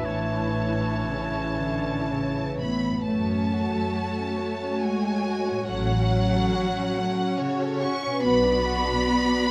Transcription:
0.00 3.09 A2 soft
0.00 2.69 E3 soft
0.00 1.11 D4 soft
0.00 0.82 E4 soft
0.00 2.81 E4 soft
0.04 2.82 A1 soft
0.04 0.98 A2 soft
0.04 2.81 E3 soft
0.04 2.60 C#5 soft
0.04 2.83 C#5 soft
0.04 2.56 A5 medium
0.31 2.35 E3 soft
0.57 2.58 C#4 soft
0.84 2.10 E4 soft
1.09 1.57 C#3 soft
1.09 2.73 C#4 soft
1.09 1.60 A4 soft
1.35 1.85 C#5 soft
1.61 2.10 D3 medium
1.86 3.01 C#5 soft
2.10 2.60 C#3 soft
2.10 3.10 E4 soft
2.36 2.82 E3 soft
2.59 3.06 A2 soft
2.59 3.03 B3 medium
2.59 2.92 C#4 soft
2.59 3.03 B5 medium
2.83 3.09 E3 soft
2.88 5.63 F#2 soft
2.93 5.54 C#4 soft
2.93 5.59 F#4 soft
3.02 5.63 C#5 soft
3.06 3.80 F#2 medium
3.06 4.82 A3 medium
3.06 5.66 A3 soft
3.06 3.28 A3 soft
3.06 8.21 F#4 soft
3.06 8.22 C#5 soft
3.06 4.82 A5 medium
3.30 3.51 C#4 soft
3.52 3.73 F#4 soft
3.74 3.95 A4 soft
3.95 4.16 F#4 soft
4.17 4.39 C#4 soft
4.39 4.60 A3 soft
4.62 4.83 C#4 soft
4.81 5.69 G#3 medium
4.81 5.04 F#4 medium
4.81 5.69 G#5 medium
5.04 5.26 A4 soft
5.25 5.47 F#4 soft
5.47 5.69 C#4 soft
5.51 8.18 A2 soft
5.55 8.21 C#4 soft
5.60 8.14 F#4 soft
5.64 5.88 A3 soft
5.64 8.25 C#5 soft
5.64 7.37 F#5 medium
5.69 6.42 A1 medium
5.69 7.41 F#3 medium
5.69 8.20 C#4 medium
5.90 6.12 C#4 soft
6.10 6.33 F#4 soft
6.32 6.55 A4 soft
6.55 6.77 F#4 soft
6.78 6.99 C#4 soft
6.98 7.19 A3 soft
7.20 7.41 C#4 medium
7.39 7.82 C#3 medium
7.39 7.61 F#4 medium
7.39 7.83 C#5 medium
7.62 7.83 A4 medium
7.82 8.24 C#4 medium
7.82 8.03 F#4 medium
7.82 8.24 C#6 medium
8.02 8.23 C#4 soft
8.06 9.50 B2 medium
8.10 9.50 D4 soft
8.15 9.50 F#4 soft
8.19 8.42 B3 medium
8.19 9.50 B3 medium
8.19 9.50 F#4 medium
8.19 9.50 B4 soft
8.19 9.50 D5 medium
8.24 8.93 B1 medium
8.24 9.50 B5 loud
8.43 8.64 D4 medium
8.64 8.85 F#4 medium
8.85 9.06 D4 medium
9.07 9.28 B3 medium
9.27 9.48 D4 medium

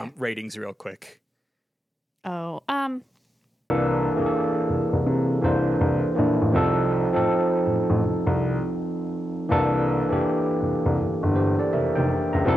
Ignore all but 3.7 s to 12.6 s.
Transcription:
3.70 4.07 C2 loud
3.70 4.06 E3 loud
3.70 4.07 A#3 loud
3.70 4.07 D4 loud
3.70 4.08 A4 loud
4.16 4.24 C2 soft
4.16 5.28 E3 medium
4.16 5.28 A#3 medium
4.16 5.29 D4 medium
4.16 4.23 G#4 medium
4.26 5.33 A4 medium
4.69 4.78 C2 soft
4.93 5.05 C2 medium
5.06 5.36 C3 medium
5.41 5.73 C2 medium
5.41 6.08 E3 medium
5.41 6.08 A#3 medium
5.41 6.09 D4 medium
5.41 6.09 C5 medium
5.81 5.99 C2 medium
6.15 6.36 A#1 medium
6.15 6.48 E3 medium
6.15 6.49 A#3 medium
6.15 6.49 D4 medium
6.15 6.50 E4 medium
6.42 6.51 A1 medium
6.52 7.04 C2 medium
6.52 7.03 F3 loud
6.52 7.03 C4 medium
6.52 7.04 D#4 medium
6.52 7.05 A4 loud
7.13 7.20 A1 soft
7.13 8.36 F3 medium
7.13 8.36 C4 medium
7.13 8.37 D#4 medium
7.13 8.37 A4 medium
7.66 7.75 A1 soft
7.90 8.00 A1 medium
8.03 8.12 C2 soft
8.27 8.56 C2 loud
9.49 10.00 C2 loud
9.49 9.99 E3 loud
9.49 10.00 A#3 loud
9.49 10.00 D4 medium
9.49 10.01 A4 loud
10.09 10.16 C2 soft
10.09 11.21 E3 medium
10.09 11.21 A#3 medium
10.09 11.22 D4 medium
10.09 11.22 G4 medium
10.62 10.71 C2 soft
10.86 10.96 C2 medium
10.99 11.08 G1 soft
11.23 11.52 G1 medium
11.35 11.57 G4 medium
11.35 11.57 C5 medium
11.59 11.71 A4 medium
11.59 11.71 D5 medium
11.73 11.82 F1 soft
11.73 11.94 A#4 medium
11.73 11.94 E5 medium
11.95 12.07 F1 medium
11.95 12.30 D5 medium
11.95 12.30 G5 medium
12.33 12.44 C#2 medium
12.33 12.57 E5 soft
12.33 12.57 A#5 medium
12.45 12.57 C2 loud
12.45 12.57 F3 loud
12.45 12.57 C4 loud
12.45 12.57 D#4 loud
12.45 12.57 A4 loud

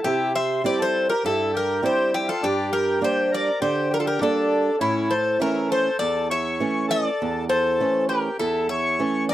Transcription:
0.04 0.62 C3 medium
0.04 0.32 E4 medium
0.04 0.32 G4 medium
0.35 0.62 C5 medium
0.35 0.63 E5 loud
0.64 1.12 G3 soft
0.64 1.12 C4 soft
0.64 1.12 E4 soft
0.64 0.78 G4 medium
0.64 0.79 D5 medium
0.79 1.06 A4 medium
0.79 1.08 C5 medium
1.09 1.23 G4 medium
1.09 1.24 A#4 medium
1.24 1.82 G2 medium
1.24 1.52 E4 medium
1.24 1.55 A4 medium
1.53 1.81 G4 medium
1.53 1.85 A#4 medium
1.82 2.30 G3 soft
1.82 2.31 C4 soft
1.82 2.31 E4 medium
1.82 2.11 G4 medium
1.82 2.12 C5 medium
2.13 2.27 E4 medium
2.13 2.28 G4 loud
2.28 2.42 F4 medium
2.28 2.44 A4 medium
2.42 3.01 G2 medium
2.42 2.70 D4 medium
2.42 2.71 G4 medium
2.71 2.99 G4 medium
2.71 3.03 A#4 medium
3.01 3.49 G3 soft
3.01 3.50 A#3 soft
3.01 3.50 D4 medium
3.01 3.30 G4 medium
3.01 3.31 C5 medium
3.32 3.60 A#4 medium
3.32 3.61 D5 medium
3.61 4.20 D3 medium
3.61 3.89 G4 medium
3.61 3.93 C5 medium
3.90 3.97 G4 medium
3.90 4.00 A#4 medium
3.98 4.05 F4 medium
3.98 4.06 A4 medium
4.05 4.20 G4 medium
4.05 4.22 A#4 medium
4.19 4.69 G3 medium
4.19 4.69 A#3 soft
4.19 4.76 D4 medium
4.19 4.70 D4 medium
4.19 4.78 A4 medium
4.80 5.39 A2 medium
4.80 5.08 C#4 medium
4.80 5.12 E4 medium
5.09 5.38 A4 medium
5.09 5.39 C5 medium
5.40 5.88 E3 soft
5.40 5.88 A3 soft
5.40 5.89 C#4 medium
5.40 5.68 E4 medium
5.40 5.71 A#4 medium
5.69 5.97 A4 medium
5.69 5.99 C5 medium
5.99 6.59 E2 medium
5.99 6.28 A4 medium
5.99 6.28 D5 medium
6.30 6.86 C#5 medium
6.30 6.90 E5 medium
6.60 7.08 E3 medium
6.60 7.08 A3 soft
6.60 7.08 C#4 medium
6.88 7.45 A4 medium
6.88 7.49 D5 loud
7.22 7.79 E2 medium
7.49 8.05 A4 medium
7.49 8.05 C5 medium
7.80 8.28 E3 soft
7.80 8.28 A3 soft
7.80 8.28 C#4 medium
8.09 8.37 G4 medium
8.09 8.37 A#4 medium
8.39 8.98 E2 medium
8.39 8.67 E4 medium
8.39 8.67 A4 medium
8.69 9.25 C#5 medium
8.69 9.25 E5 medium
8.99 9.33 E3 soft
8.99 9.33 A3 soft
8.99 9.33 C#4 medium
9.29 9.33 D5 medium

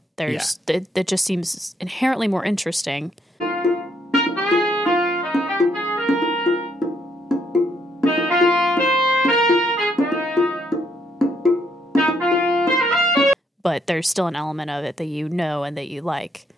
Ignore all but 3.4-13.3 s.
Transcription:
3.40 3.84 F4 medium
3.65 3.73 F4 medium
4.14 4.22 C#4 medium
4.14 4.25 A#4 loud
4.26 4.34 D#4 medium
4.37 4.83 G#4 loud
4.51 4.59 F4 medium
4.85 4.94 D#4 medium
4.85 5.21 F4 medium
5.23 5.46 D#4 medium
5.35 5.43 C#4 medium
5.49 5.60 G4 medium
5.60 5.68 F4 medium
5.74 5.96 G#4 medium
5.98 6.67 A#4 medium
6.09 6.17 C#4 medium
6.22 6.30 D#4 medium
6.46 6.54 F4 medium
6.82 6.90 D#4 medium
7.31 7.39 C#4 medium
7.55 7.63 F4 medium
8.03 8.11 C#4 medium
8.03 8.28 D#4 medium
8.18 8.26 D#4 medium
8.30 8.75 F4 loud
8.41 8.49 F4 medium
8.77 8.85 D#4 medium
8.77 9.27 C5 loud
9.25 9.33 C#4 medium
9.25 9.73 A#4 loud
9.49 9.57 F4 medium
9.78 9.88 G#4 medium
9.98 10.06 C#4 medium
9.98 10.69 D#4 medium
10.12 10.20 D#4 medium
10.37 10.45 F4 medium
10.72 10.80 D#4 medium
11.21 11.29 C#4 medium
11.45 11.53 F4 medium
11.95 12.03 C#4 medium
11.95 12.07 D#4 medium
12.08 12.16 D#4 medium
12.20 12.65 F4 medium
12.32 12.40 F4 medium
12.67 12.75 D#4 medium
12.67 12.80 C5 loud
12.81 12.92 A#4 loud
12.92 13.16 F5 loud
13.15 13.25 C#4 medium
13.15 13.33 C#5 loud

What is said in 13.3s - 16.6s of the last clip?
but there's still an element of it that you know and that you like.